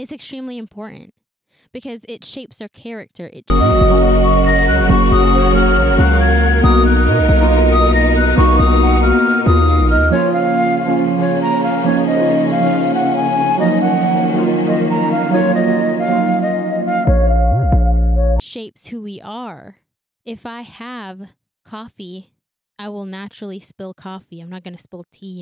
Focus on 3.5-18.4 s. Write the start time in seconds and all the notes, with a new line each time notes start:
Already playing: F#1 C#3 F#3 A#3 C#4 F#4 A#4 D#6
3.59 A#2 D#5
3.71 F#1
3.81 F#1
3.89 F#3 A#3 C#4
3.94 F#4
4.24 C#6
4.46 A#6
4.68 C#2 F#6
4.79 F#1
4.88 F#1 F#3 A#3 C#4 C#6
4.92 F#4
5.11 F#1 D#6
5.21 F#3 A#3 C#4
5.25 F#4
5.33 C#5
5.52 F#3 A#3 C#4 F6
5.57 F#4
5.77 A#1
5.88 F#1
5.97 C#2 F#3 A#3 C#4 F5 F#6
6.01 F#4
6.20 G#6
6.61 B1 B2 A#3 B3 D#4 D#6
6.66 F#4
6.86 F#6
7.07 B2 D#5
7.19 B1
7.29 B1
7.38 A#3 B3 D#4
7.42 F4
7.72 D#6
7.94 A#6
8.16 F#6
8.35 B1 A#3 B3 D#4 C#6
8.40 F#4
8.59 B1 D#6
8.68 A#3 B3 D#4
8.72 F#4
8.81 F#5
9.01 A#3 B3 D#4 F6
9.05 F#4
9.44 D#2 A#3 B3 D#4 D#6
9.49 F4
9.68 F5
9.79 A#1
9.90 D#5 F6
9.95 D#2
10.10 C#3 F3 A#3 C#4 C#5
10.14 F4
10.33 F5
10.85 F3 A#3 C#4
10.90 F4
11.17 F3 A#3 C#4 C#5
11.21 F4
11.42 A#5
11.63 F5
11.84 F3 A#3 C#4 C#5
11.88 D#4
12.07 D#5
12.16 F3 A#3 C#4
12.20 F4
12.51 F5
12.60 F3 A#3 C#4
12.64 F4
12.94 F#5
13.16 G#5
13.57 D#3 F#3 A#3 D#4 D#5
13.61 F3
13.81 F#5
14.34 F#3 A#3 D#4
14.38 F4
14.66 F#3 A#3 D#4 D#5
14.70 F4
14.90 A#5
15.11 F5
15.30 F#3 A#3 D#4 C#5
15.35 F4
15.54 D#5
15.65 F#3 A#3 D#4
15.70 F4
15.99 F5
16.08 F#3 A#3 D#4
16.12 F4
16.42 D#5
16.85 F5
17.07 A#1 C#5
17.29 F5
17.50 C#3
17.62 A#1
17.72 A#1
18.16 C#5